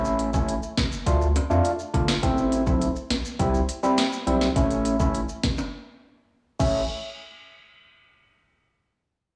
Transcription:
Already playing: A1 A3 C#4 E4
0.05 maracas
0.19 closed hi-hat, maracas
0.34 A3 C#4 E4, kick, maracas
0.49 closed hi-hat, maracas
0.63 maracas
0.77 A1, kick, snare, closed hi-hat
0.92 maracas
1.06 D2 A3 D4 F4, kick, closed hi-hat, maracas
1.22 maracas
1.36 closed hi-hat, high timbale, maracas
1.50 F2 A3 D4 F4, maracas
1.65 closed hi-hat, maracas
1.79 maracas
1.94 G1 A3 D4 F4, kick, closed hi-hat
2.08 snare, maracas
2.23 A1 A3 C4 E4, kick, closed hi-hat, maracas
2.38 maracas
2.52 closed hi-hat, maracas
2.67 B1 A3 C4 E4, kick, maracas
2.82 closed hi-hat, maracas
2.96 maracas
3.10 A1, snare, closed hi-hat
3.25 maracas
3.39 C2 G3 C4 E4, kick, closed hi-hat, maracas
3.55 maracas
3.69 closed hi-hat, maracas
3.83 G3 C4 E4, maracas
3.98 snare, closed hi-hat, maracas
4.12 maracas
4.27 B1 G3 C4 E4, closed hi-hat
4.41 snare, maracas
4.56 A1 A3 C#4 E4, kick, closed hi-hat, maracas
4.71 closed hi-hat, maracas
4.85 closed hi-hat, maracas
5.00 A3 C#4 E4, kick, maracas
5.15 closed hi-hat, maracas
5.29 maracas
5.43 A1, kick, snare, closed hi-hat
5.58 high timbale, maracas
6.60 A1 A3 C#4 E4, kick, crash, maracas

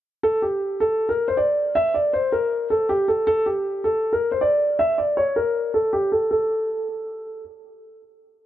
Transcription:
0.23 A4
0.42 G4
0.80 A4
1.09 A#4
1.28 C5
1.37 D5
1.75 E5
1.94 D5
2.13 C5
2.32 A#4
2.70 A4
2.89 G4
3.08 A4
3.27 A4
3.46 G4
3.84 A4
4.13 A#4
4.32 C5
4.41 D5
4.79 E5
4.98 D5
5.17 C#5
5.36 A#4
5.74 A4
5.93 G4
6.12 A4
6.31 A4

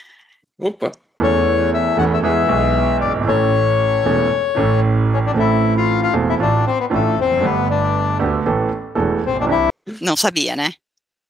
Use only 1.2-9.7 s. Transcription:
1.20 E2 E3 A3 C#4 A4 C#5
1.74 E5
1.97 E2 E3 A3 C#4 A4 F#5
2.14 E5
2.23 E2 E3 G#3 B3 G#4 E5
2.47 B1 B2 E3 G#3 B3 G#4
3.01 G1 D5
3.06 F#1
3.14 G1
3.21 G#1 E3
3.26 A1 A2 A3 C#4 A4 C#5
4.04 E1 E2 E3 A3 C#4 A4
4.55 A1 A2 E3 A3 C#4 A4
5.14 C#4
5.27 D4
5.33 A1 A2 E3 A3 C4
5.37 E4 A4
5.77 F4
6.03 F4
6.13 E1 E2 E3 A3 C4 A4
6.29 E4
6.40 A1 A2 E3 A3 D4 F4
6.67 C4
6.80 B3
6.90 A1 A2 E3 A3 D4 F4
7.19 F1 C4
7.23 E2
7.31 F2
7.37 F#2 D3
7.42 G1 G2 A3 B3 G4
7.70 D4
8.19 D2 D3 A3 B3 G4
8.46 A1 A2 E3 A3 B3 A4
8.95 E1 E2 E3 A3 B3 A4
9.23 A#1 C4
9.28 A1
9.35 A#1
9.40 B1 D4
9.45 C2 C3 E3 C4 D4
9.49 E4 G4

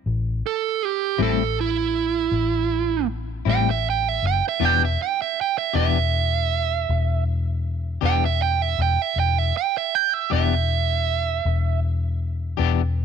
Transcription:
0.06 A1
0.47 A4
0.85 G4
1.18 A1 A2 G3 C4 E4
1.23 A4
1.61 E4
2.31 A1
3.45 A1 A2 G3 C4 E4
3.51 G5
3.71 E5
3.90 G5
4.09 E5
4.22 F#1
4.27 G5
4.49 E5
4.60 E1 E3 B3 D4 G4
4.65 G5
4.85 E5
5.02 G5
5.22 E5
5.41 G5
5.58 E5
5.73 E1 E3 B3 D4 G4 E5
6.89 E1
8.01 E1 E3 B3 D4 G4
8.06 G5
8.25 E5
8.42 G5
8.62 E5
8.78 E1 G5
9.02 E5
9.16 E1 G5
9.38 E5
9.57 G5
9.78 E5
9.95 G5
10.14 E5
10.30 E1 E3 B3 D4 G4 E5
11.45 E1
12.57 E1 E3 B3 D4 G4

